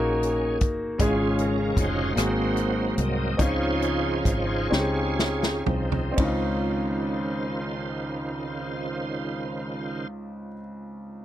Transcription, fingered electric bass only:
0.00 0.61 A#1 medium
0.61 0.97 G1 medium
1.00 1.73 G#1 medium
1.77 2.13 F1 medium
2.16 2.93 G#1 medium
2.98 3.36 C2 medium
3.39 4.22 C#2 medium
4.25 4.67 G#1 medium
4.72 5.63 C#2 medium
5.67 6.14 C2 medium
6.18 10.53 C#2 medium

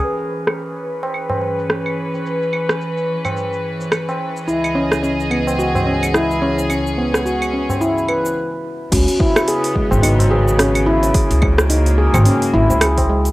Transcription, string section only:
0.04 8.33 E3 medium
0.04 4.44 C#4 medium
0.04 4.44 B4 medium
4.47 8.33 C#2 medium
4.47 8.32 G#4 medium
4.47 6.68 D#5 medium
6.70 8.35 C#4 medium
8.91 13.32 C#3 medium
8.91 11.12 B3 medium
11.15 13.33 A#3 medium

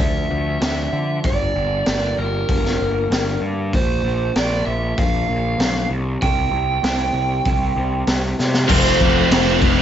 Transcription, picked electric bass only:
0.00 0.25 D2 medium
0.31 0.56 D2 medium
0.61 0.87 D2 medium
0.92 1.19 D3 medium
1.24 1.50 G1 medium
1.55 1.81 G1 medium
1.87 2.12 G1 medium
2.17 2.43 G1 medium
2.49 2.75 G1 medium
2.80 3.06 G1 medium
3.10 3.36 G1 medium
3.41 3.75 G2 medium
3.73 3.99 A#1 medium
4.03 4.29 A#1 medium
4.36 4.61 A#1 medium
4.66 4.92 A#1 medium
4.98 5.24 A#1 medium
5.28 5.54 A#1 medium
5.58 5.85 B1 medium
5.89 6.16 C2 medium
6.22 6.48 C2 medium
6.51 6.77 C2 medium
6.83 7.09 C2 medium
7.13 7.39 C2 medium
7.45 7.71 C2 medium
7.76 8.02 C2 medium
8.07 8.33 C2 medium
8.39 8.65 C3 medium
8.69 8.92 F1 loud
9.01 9.23 F1 medium
9.31 9.75 F1 loud

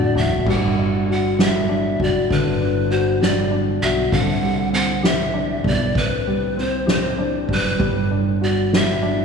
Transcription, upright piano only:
0.00 0.43 A2 medium
0.00 0.16 D4 medium
0.00 0.49 F#4 medium
0.16 0.46 D4 medium
0.46 1.37 G3 medium
0.78 1.68 D4 soft
1.09 1.99 F#4 medium
1.39 2.57 G3 medium
1.69 2.59 D4 medium
2.00 2.89 F#4 medium
2.30 4.08 D3 medium
2.61 3.50 D4 soft
2.91 3.81 F#4 medium
3.21 4.09 G3 medium
3.51 4.10 D4 medium
3.83 4.12 F#4 medium
4.12 5.91 D3 medium
4.43 5.61 G3 soft
4.73 5.91 C4 medium
5.03 6.22 G4 medium
5.34 6.53 D4 medium
5.64 6.26 G3 soft
6.27 7.46 G3 medium
6.57 7.76 C4 medium
6.87 7.76 G4 medium
7.19 7.78 D4 medium
7.50 7.77 G3 medium
7.79 8.72 G3 medium
8.11 9.01 D4 soft
8.41 9.25 F#4 soft
8.74 9.25 G3 medium
9.03 9.25 D4 medium

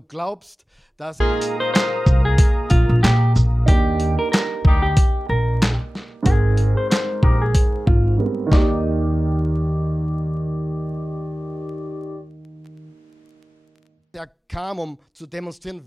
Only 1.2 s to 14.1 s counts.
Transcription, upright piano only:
1.20 3.30 A#2 medium
1.20 3.31 G#3 medium
1.20 3.32 D#4 medium
1.20 3.36 A#4 medium
3.66 6.22 A#3 medium
3.66 6.23 D4 medium
3.66 6.21 D#4 medium
3.71 6.23 G4 medium
6.23 8.14 G#2 medium
6.23 8.15 G#3 medium
6.23 8.16 C4 medium
6.28 8.16 A#4 medium
8.18 8.51 G#2 soft
8.18 8.51 G3 soft
8.18 8.27 B3 soft
8.18 8.52 A#4 medium
8.26 8.55 C4 soft
8.47 12.85 D#3 medium
8.47 12.87 A#3 medium
8.53 12.91 G4 medium
8.53 12.89 D5 medium

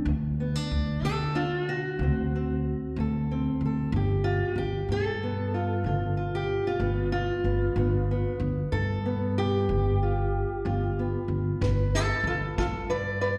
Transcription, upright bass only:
0.05 0.55 D2 loud
0.71 0.96 D2 medium
1.02 2.01 D3 medium
1.99 2.73 D2 medium
2.96 3.45 D2 medium
3.61 3.85 D2 medium
3.92 4.41 G1 loud
4.56 4.81 G1 medium
4.89 5.86 G2 medium
5.84 6.58 G1 medium
6.80 7.29 G1 medium
7.44 7.69 G1 medium
7.76 8.25 G1 loud
8.40 8.65 G1 loud
8.72 9.71 G2 medium
9.69 10.43 G1 medium
10.65 11.15 G1 medium
11.28 11.54 G1 medium
11.61 12.11 G1 loud
12.24 12.49 G1 medium
12.58 13.39 G2 medium

